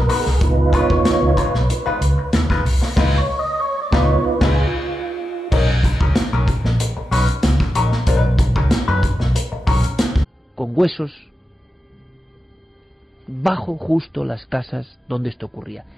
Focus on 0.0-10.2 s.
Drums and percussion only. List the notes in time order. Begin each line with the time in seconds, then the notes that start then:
0.09 open hi-hat
0.26 snare
0.41 kick, closed hi-hat
0.73 kick, closed hi-hat
0.90 kick
1.05 snare, closed hi-hat
1.37 kick, closed hi-hat
1.54 snare
1.70 closed hi-hat
2.02 closed hi-hat
2.33 snare, closed hi-hat
2.50 kick, snare
2.66 open hi-hat
2.82 snare
2.97 kick, snare, crash
3.92 kick, snare
4.41 kick, snare, crash
5.52 kick, crash
5.83 kick, closed hi-hat
6.01 kick
6.15 snare, closed hi-hat
6.48 kick, closed hi-hat
6.65 snare
6.80 closed hi-hat
7.12 open hi-hat
7.28 closed hi-hat
7.43 snare, closed hi-hat
7.60 kick, snare
7.75 closed hi-hat
7.92 snare
8.07 kick, closed hi-hat
8.39 kick, closed hi-hat
8.56 kick
8.71 snare, closed hi-hat
9.03 kick, closed hi-hat
9.20 snare
9.36 closed hi-hat
9.67 kick, open hi-hat
9.84 closed hi-hat
9.99 snare, closed hi-hat
10.16 kick, snare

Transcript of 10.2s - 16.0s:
con huesos bajo justo las casas donde esto ocurría.